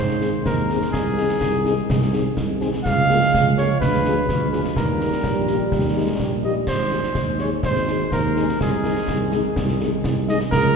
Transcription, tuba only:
Already playing: G#2
0.46 D#2
0.93 C2
1.42 C2
1.90 C2
2.38 C2
2.86 C#2
3.33 C#2
3.82 D2
4.29 D2
4.77 D#2
5.25 A#1
5.72 D#2
6.20 A#1
6.69 G#1
7.16 D#2
7.64 G#1
8.12 D#2
8.61 C2
9.09 C2
9.58 C2
10.05 C2
10.53 C#2

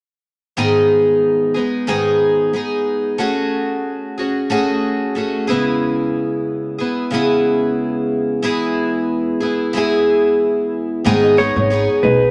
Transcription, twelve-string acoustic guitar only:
0.57 G#2 D#3 G#3 B3 D#4 G#4
1.54 G#3 B3 D#4 G#4
1.87 G#2 D#3 G#3 B3 D#4 G#4
2.53 G#3 B3 D#4 G#4
3.18 A3 C#4 F#4 G#4
4.18 C#4 F#4 G#4
4.50 A3 C#4 F#4 G#4
5.15 A3 C#4 F#4 G#4
5.47 G#3 B3 E4 G#4
5.52 C#3
6.78 B3 E4 G#4
7.11 C#3 G#3 B3 E4
7.15 G#4
8.42 E3 G#3 B3 E4 G#4
9.41 B3 E4 G#4
9.73 E3 G#3 B3 E4
9.78 G#4
11.05 G#2 D#3 G#3 B3 D#4 G#4
11.37 G#3 B3 D#4 G#4
11.70 G#3 B3 D#4 G#4

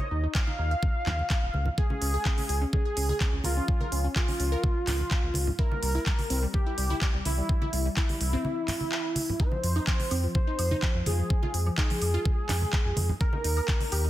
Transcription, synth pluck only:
0.11 D#4
0.23 D#4
0.35 D#5
0.47 D#4
0.59 D#4
0.71 F5
1.78 G#4
1.90 C#4
2.02 C#4
2.14 G#4
2.25 C#4
2.38 C#4
2.49 G#4
2.62 C#4
2.73 C#4
2.85 G#4
2.97 C#4
3.09 G#4
3.21 C#4
3.33 C#4
3.44 A#4
3.57 C#4
3.68 C#4
3.81 A#4
3.92 C#4
4.04 C#4
4.16 G#4
4.28 C#4
4.40 C#4
4.52 A#4
5.59 E4
5.71 G3
5.83 G3
5.95 E4
6.06 G3
6.19 G3
6.30 C4
6.43 G3
6.54 G3
6.66 E4
6.78 G3
6.90 E4
7.02 G3
7.14 G3
7.26 E4
7.38 G3
7.49 G3
7.62 E4
7.73 G3
7.85 G3
7.97 E4
8.09 G3
8.21 G3
8.33 C4
9.40 D#4
9.52 F3
9.64 F3
9.76 D#4
9.87 F3
10.00 F3
10.11 C4
10.23 F3
10.35 F3
10.47 D#4
10.59 F3
10.71 D#4
10.83 F3
10.95 F3
11.06 F4
11.19 F3
11.30 F3
11.43 F4
11.54 F3
11.66 F3
11.78 D#4
11.90 F3
12.02 F3
12.14 F4
13.21 A#4
13.33 D#4
13.44 D#4
13.57 A#4
13.68 D#4
13.81 D#4
13.92 G4
14.04 D#4

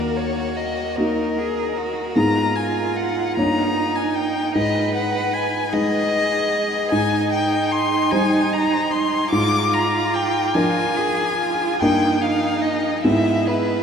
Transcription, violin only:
Already playing: A#4
0.17 C#5
0.56 D#5
0.96 A#4
2.16 A#5
2.56 G#5
2.96 F#5
3.36 A#5
3.96 G#5
4.15 G5
4.55 D#5
4.94 F#5
5.34 G#5
5.73 D#5
6.92 G#5
7.32 G5
7.71 C6
8.11 G#5
8.53 A#5
8.91 C6
9.31 D6
9.73 A#5
10.14 G5
10.55 G#5
11.80 G5
12.21 F5
12.62 D#5
13.03 E5
13.47 B4

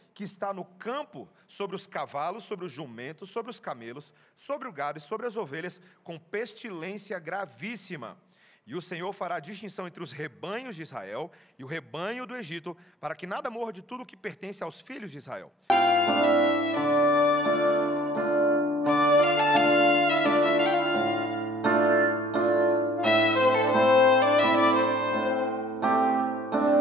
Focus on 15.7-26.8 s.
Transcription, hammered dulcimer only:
Already playing: A2
16.07 A3 C4 D4
16.76 D3
17.44 A3 D4 F4
18.15 A3 D4 F4
18.86 D3
19.55 A3 D4 F4
20.24 A3 D4 F4
20.94 A2
21.64 A3 D4 F4
22.34 A3 D4 F4
23.04 A2
23.74 A3 C4 E4
24.43 A3 C4 E4
25.13 A2
25.82 A3 C4 G4
26.52 A3 C4 D4

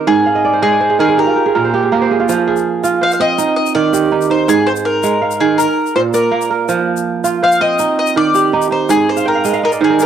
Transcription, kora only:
Already playing: D#3 C4 D#4 F4 G4 A#4
0.07 G#2
0.26 F5
0.35 D#5
0.45 D5
0.53 C5
0.62 G#3 D#5
0.71 D5
0.81 C5
0.90 G#4
0.99 D#3 A#4
1.09 G#4
1.17 G4
1.27 F4
1.36 G4
1.46 G#4
1.55 A#2 A#4
1.64 C5
1.74 G4
1.83 G#4
1.92 A#3 A#4
2.02 C5
2.11 G#4
2.20 F4
2.29 F3
2.47 G#4
2.84 F4
3.01 C5
3.20 C4
3.38 D#4
3.75 D#3
3.93 G4
4.12 D#4
4.30 D#4
4.48 G#2
4.66 C5
5.04 G#3
5.22 F5
5.41 D#3
5.59 A#4
5.96 A#2
6.14 D5
6.31 A#3
6.50 A#4
6.69 F3
7.24 F4
7.43 C5
7.61 C4
7.79 D#4
8.16 D#3
8.35 G4
8.53 D#4
8.71 D#4
8.89 G#2
9.16 F5
9.25 G5
9.35 F5
9.44 G#3 D#5
9.53 F5
9.63 D#5
9.72 D5
9.81 D#3 C5
9.90 A#4
10.00 G#4

